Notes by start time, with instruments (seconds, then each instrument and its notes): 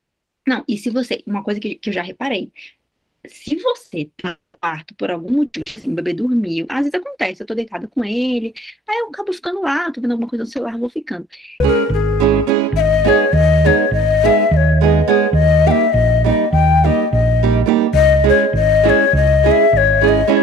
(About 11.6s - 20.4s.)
11.63 nylon-string guitar G#3 C#4 E4 G#4
11.67 ney A#4
11.90 fingered electric bass G#1
11.94 ney G#4
12.20 nylon-string guitar G#3 C#4 E4 G#4
12.47 nylon-string guitar G#3 C#4 E4 G#4
12.72 fingered electric bass G#1, ney E5
12.80 ney D#5
13.04 nylon-string guitar G#3 B3 D#4 G#4
13.09 ney C#5
13.33 fingered electric bass D#2, ney D#5
13.64 nylon-string guitar G#3 B3 D#4 G#4, ney C#5
13.91 fingered electric bass G#1, ney D#5
14.24 nylon-string guitar G#3 B3 D#4 G#4, ney E5
14.51 fingered electric bass D#2, ney D#5
14.57 ney C#5
14.81 nylon-string guitar G#3 B3 D#4 G#4, ney D#5
15.08 nylon-string guitar G#3 B3 D#4 G#4, ney C#5
15.33 fingered electric bass D#2, ney D#5
15.66 nylon-string guitar G3 A#3 D#4 G4, ney G5
15.71 ney E5
15.93 fingered electric bass A#1, ney D#5
16.24 nylon-string guitar G3 A#3 D#4 G4, ney D#5
16.52 fingered electric bass D#2, ney G5
16.84 nylon-string guitar G3 A#3 D#4 G4, ney D#5
17.13 fingered electric bass A#1, ney D#5
17.43 nylon-string guitar G3 A#3 D#4 G4
17.66 nylon-string guitar G3 A#3 D#4 G4
17.93 fingered electric bass C#2, ney D#5
18.24 nylon-string guitar G#3 C#4 E4 G#4
18.29 ney C#5
18.53 fingered electric bass G#1, ney D#5
18.83 nylon-string guitar G#3 C#4 E4 G#4
18.89 ney C#5
19.13 fingered electric bass C#2, ney D#5
19.44 nylon-string guitar G#3 C#4 E4 G#4
19.51 ney E5
19.73 fingered electric bass G#1
19.77 ney C#5
20.01 nylon-string guitar G#3 C#4 E4 G#4
20.08 ney D#5
20.27 nylon-string guitar G#3 C#4 E4 G#4
20.33 ney C#5 D#5